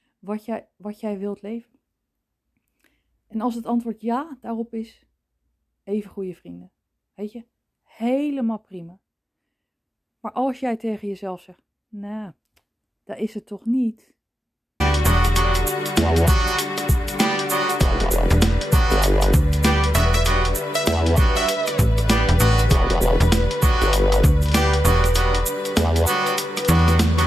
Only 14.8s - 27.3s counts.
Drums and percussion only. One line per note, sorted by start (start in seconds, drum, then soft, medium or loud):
14.94 closed hi-hat medium
15.05 shaker loud
15.24 cross-stick medium
15.24 closed hi-hat soft
15.24 shaker soft
15.36 cross-stick soft
15.36 closed hi-hat medium
15.36 shaker medium
15.55 closed hi-hat medium
15.55 shaker soft
15.67 shaker loud
15.86 closed hi-hat soft
15.86 shaker soft
15.96 snare loud
15.96 closed hi-hat medium
15.96 shaker soft
16.16 closed hi-hat medium
16.16 shaker soft
16.27 kick loud
16.27 shaker loud
16.47 shaker soft
16.58 closed hi-hat medium
16.58 shaker medium
16.77 cross-stick medium
16.77 closed hi-hat medium
16.77 shaker soft
16.89 kick medium
16.89 shaker medium
17.08 cross-stick soft
17.08 closed hi-hat soft
17.08 shaker soft
17.14 cross-stick soft
17.19 cross-stick soft
17.19 snare loud
17.19 closed hi-hat medium
17.19 shaker medium
17.29 cross-stick soft
17.39 closed hi-hat medium
17.50 shaker medium
17.69 closed hi-hat soft
17.69 shaker soft
17.80 kick loud
17.80 cross-stick soft
17.80 closed hi-hat medium
17.80 shaker medium
18.00 closed hi-hat medium
18.11 shaker loud
18.30 closed hi-hat soft
18.30 shaker soft
18.41 snare loud
18.41 closed hi-hat medium
18.41 shaker soft
18.61 closed hi-hat soft
18.72 kick loud
18.72 shaker medium
18.91 closed hi-hat soft
18.91 shaker soft
19.02 closed hi-hat medium
19.02 shaker medium
19.21 cross-stick medium
19.21 closed hi-hat medium
19.21 shaker soft
19.34 kick loud
19.34 shaker medium
19.52 closed hi-hat soft
19.52 shaker soft
19.63 snare loud
19.63 closed hi-hat medium
19.63 shaker medium
19.84 closed hi-hat soft
19.95 shaker medium
20.14 cross-stick medium
20.14 closed hi-hat soft
20.14 shaker soft
20.25 cross-stick soft
20.25 closed hi-hat medium
20.25 shaker medium
20.45 closed hi-hat soft
20.55 shaker medium
20.74 closed hi-hat soft
20.74 shaker soft
20.86 snare loud
20.86 closed hi-hat medium
20.86 shaker soft
21.06 closed hi-hat medium
21.17 kick loud
21.17 shaker medium
21.36 closed hi-hat soft
21.36 shaker soft
21.48 closed hi-hat medium
21.48 shaker soft
21.67 cross-stick medium
21.67 closed hi-hat medium
21.67 shaker soft
21.79 kick medium
21.79 shaker medium
21.98 cross-stick soft
21.98 closed hi-hat soft
21.98 shaker soft
22.09 snare loud
22.09 closed hi-hat medium
22.09 shaker soft
22.29 closed hi-hat soft
22.40 shaker medium
22.58 closed hi-hat soft
22.58 shaker soft
22.70 kick loud
22.70 cross-stick soft
22.70 closed hi-hat medium
22.70 shaker soft
22.90 closed hi-hat medium
23.02 shaker medium
23.21 closed hi-hat soft
23.21 shaker soft
23.32 snare loud
23.32 closed hi-hat medium
23.32 shaker soft
23.51 closed hi-hat medium
23.62 kick loud
23.62 shaker medium
23.82 closed hi-hat soft
23.82 shaker soft
23.93 closed hi-hat medium
23.93 shaker soft
24.12 cross-stick medium
24.12 closed hi-hat medium
24.12 shaker soft
24.24 kick loud
24.24 shaker medium
24.42 closed hi-hat soft
24.42 shaker soft
24.46 closed hi-hat soft
24.48 closed hi-hat soft
24.52 snare loud
24.52 closed hi-hat soft
24.54 closed hi-hat medium
24.54 shaker medium
24.73 closed hi-hat medium
24.85 shaker medium
25.04 cross-stick medium
25.04 closed hi-hat soft
25.04 shaker soft
25.15 cross-stick soft
25.15 closed hi-hat medium
25.15 shaker soft
25.35 closed hi-hat medium
25.46 shaker loud
25.65 closed hi-hat soft
25.65 shaker soft
25.76 snare loud
25.76 closed hi-hat medium
25.76 shaker soft
25.96 closed hi-hat medium
25.96 shaker soft
26.07 shaker loud
26.26 closed hi-hat soft
26.26 shaker soft
26.38 closed hi-hat medium
26.38 shaker medium
26.57 cross-stick medium
26.57 closed hi-hat medium
26.57 closed hi-hat soft
26.57 shaker soft
26.65 closed hi-hat soft
26.65 shaker loud
26.69 closed hi-hat soft
26.75 closed hi-hat soft
26.79 closed hi-hat soft
26.88 cross-stick soft
26.88 snare soft
26.88 closed hi-hat soft
26.88 shaker soft
26.99 snare loud
26.99 closed hi-hat medium
26.99 shaker soft
27.18 closed hi-hat medium
27.18 shaker soft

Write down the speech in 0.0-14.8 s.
wat jij, wat jij wilt leven? En als het antwoord ja daarop is, even goede vrienden. Weet je, helemaal prima. Maar als jij tegen jezelf zegt, nou, dat is het toch niet.